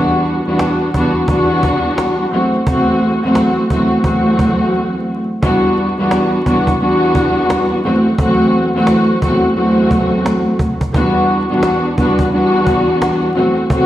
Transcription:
Already playing: string section E2 G3 B3 D4 F#4
0.11 cajon slap
0.26 cajon slap
0.45 string section E2 G3 B3 D4 F#4, cajon slap
0.59 cajon slap
0.81 cajon slap
0.93 string section E2 G3 B3 D4 F#4, cajon bass
1.16 cajon slap
1.28 string section E2 G3 B3 D4 F#4, cajon bass
1.50 cajon slap
1.63 cajon bass
1.84 cajon slap
1.98 cajon slap
2.18 cajon slap
2.31 string section E2 F#3 A3 C4 F#4, cajon slap
2.53 cajon slap
2.65 string section E2 F#3 A3 C4 F#4, cajon bass
2.88 cajon slap
3.02 cajon slap
3.22 string section E2 F#3 A3 C4 F#4, cajon slap
3.35 cajon slap
3.69 string section E2 F#3 A3 C4 F#4, cajon bass
3.92 cajon slap
4.03 string section E2 F#3 A3 C4 F#4, cajon bass
4.26 cajon slap
4.39 cajon bass
4.60 cajon slap
5.41 string section E2 G3 B3 D4 F#4, cajon bass
5.63 cajon slap
5.78 cajon slap
5.97 string section E2 G3 B3 D4 F#4, cajon slap
6.11 cajon slap
6.33 cajon slap
6.45 string section E2 G3 B3 D4 F#4, cajon bass
6.67 cajon bass
6.79 string section E2 G3 B3 D4 F#4, cajon slap
7.02 cajon slap
7.15 cajon bass
7.36 cajon slap
7.50 cajon slap
7.70 cajon slap
7.83 string section E2 F#3 A3 C4 F#4, cajon slap
8.05 cajon slap
8.17 string section E2 F#3 A3 C4 F#4, cajon bass
8.39 cajon slap
8.53 cajon slap
8.73 string section E2 F#3 A3 C4 F#4, cajon slap
8.87 cajon slap
9.09 cajon slap
9.21 string section E2 F#3 A3 C4 F#4, cajon bass
9.43 cajon slap
9.55 string section E2 F#3 A3 C4 F#4, cajon slap
9.78 cajon slap
9.91 cajon bass
10.11 cajon slap
10.26 cajon slap
10.46 cajon slap
10.59 cajon bass
10.81 cajon bass
10.93 string section E2 G3 B3 D4 F#4, cajon bass
11.15 cajon slap
11.29 cajon slap
11.49 string section E2 G3 B3 D4 F#4, cajon slap
11.63 cajon slap
11.85 cajon slap
11.97 string section E2 G3 B3 D4 F#4, cajon bass
12.19 cajon bass
12.31 string section E2 G3 B3 D4 F#4, cajon slap
12.54 cajon slap
12.67 cajon bass
12.87 cajon slap
13.02 cajon slap
13.22 cajon slap
13.34 string section E2 F#3 A3 C4 F#4, cajon slap
13.57 cajon slap
13.69 string section E2 F#3 A3 C4 F#4, cajon bass

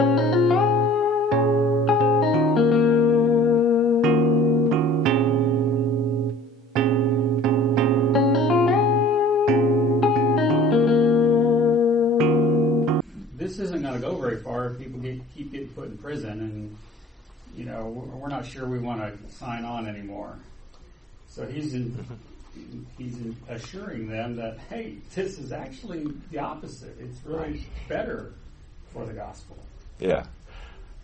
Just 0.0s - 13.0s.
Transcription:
Already playing: tine electric piano A#2 C#4 G#4 C5
0.00 clean electric guitar C#4
0.17 clean electric guitar D#4
0.33 clean electric guitar F4
0.51 clean electric guitar G#4
1.32 tine electric piano A#2 C#4 G#4 C#5
1.89 clean electric guitar G#4
2.00 tine electric piano A#2 C#4 G#4 C5
2.22 clean electric guitar D#4
2.34 tine electric piano D#3 C#4 F4 F#4
2.57 clean electric guitar A#3
2.72 clean electric guitar A#3
4.04 tine electric piano D#3 C#4 F4 F#4
4.71 tine electric piano D#3 C#4 F4 F#4
5.05 tine electric piano A#2 C4 C#4 G#4
6.76 tine electric piano A#2 C4 C#4 G#4
7.44 tine electric piano A#2 C4 C#4 G#4
7.77 tine electric piano A#2 C4 C#4 G#4
8.15 clean electric guitar C#4
8.35 clean electric guitar D#4
8.50 clean electric guitar F4
8.68 clean electric guitar G#4
9.47 tine electric piano A#2 C4 C#4 F4
10.03 clean electric guitar G#4
10.16 tine electric piano A#2 C4 C#4 F4
10.38 clean electric guitar D#4
10.50 tine electric piano D#3 C#4 F4 F#4
10.72 clean electric guitar A#3
10.87 clean electric guitar A#3
12.20 tine electric piano D#3 C#4 F4 F#4
12.87 tine electric piano D#3 C#4 F4 F#4

